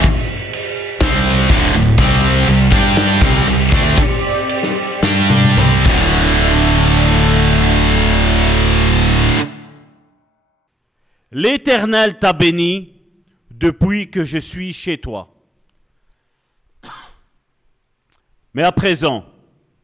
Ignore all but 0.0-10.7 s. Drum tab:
CC |x---x---x---x---|x---x---x---x---|x---x---------x-|----------------|
SD |--------o-------|--------o-------|-----o--o-------|----------------|
T1 |----------------|----------------|----------oo----|----------------|
T2 |----------------|----------------|------------o---|----------------|
BD |o-------o---o---|o-----o---o---o-|o-------------o-|----------------|

CC |----------------|
SD |----------------|
T1 |----------------|
T2 |----------------|
BD |----------------|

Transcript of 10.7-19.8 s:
L'Éternel t'a béni depuis que je suis chez toi. Mais à présent,